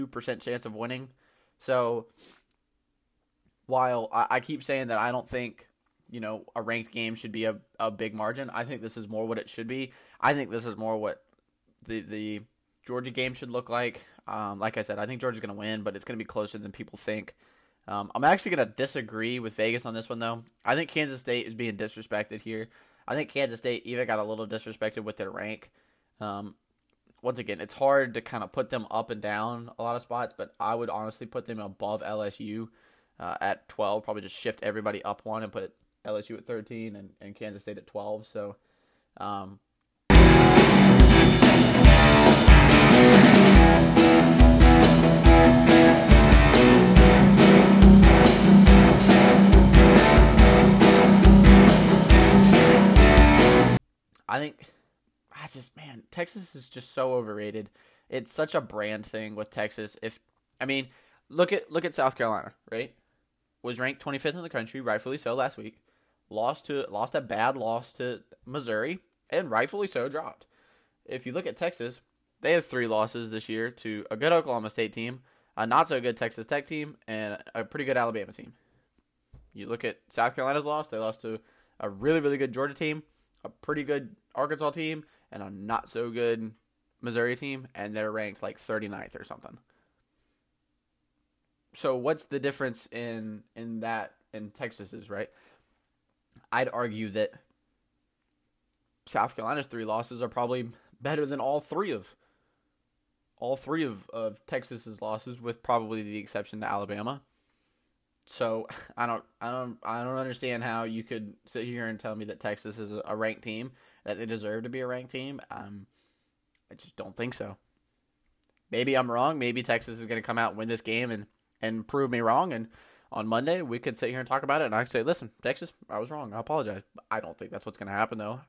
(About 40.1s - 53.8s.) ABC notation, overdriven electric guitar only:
X:1
M:4/4
L:1/16
Q:1/4=140
K:Em
V:1 name="Overdriven electric guitar" clef=bass
[E,,B,,E,]4 [G,,D,G,]3 [E,,B,,] [E,,B,,] [A,,E,] [E,,B,,]2 [E,,B,,] [E,,B,,]2 [E,,B,,] | [D,A,D]4 z2 [G,,D,G,]2 [D,A,D]2 [B,,F,B,]2 [G,,D,] [E,,B,,] [G,,D,G,]2 | [E,B,E]2 [E,B,]2 [E,B,E]2 [E,B,]2 [E,B,]2 [E,B,E]2 [E,B,]2 [E,B,]2 | [E,B,E]2 [E,B,]2 [E,B,E]2 [E,B,]2 [D,A,D]2 [D,A,D]2 [B,,F,B,]2 [B,,F,]2 |
[E,G,B,]2 [E,G,]2 [E,G,B,]2 [E,G,]2 [E,G,]2 [E,G,B,]2 [E,G,]2 [E,G,]2 | [E,G,B,]2 [E,G,]2 [E,G,B,]2 [E,G,]2 [E,G,]2 [E,G,B,]2 [D,A,D]2 [D,A,]2 | [E,G,B,]2 [E,G,]2 [E,G,B,]2 [E,G,]2 [E,G,]2 [E,G,B,]2 [E,G,]2 [E,G,]2 | [E,G,B,]2 [E,G,]2 [E,G,B,]2 [E,G,]2 [D,A,D]2 [D,A,D]2 [B,,F,B,]2 [B,,F,]2 |]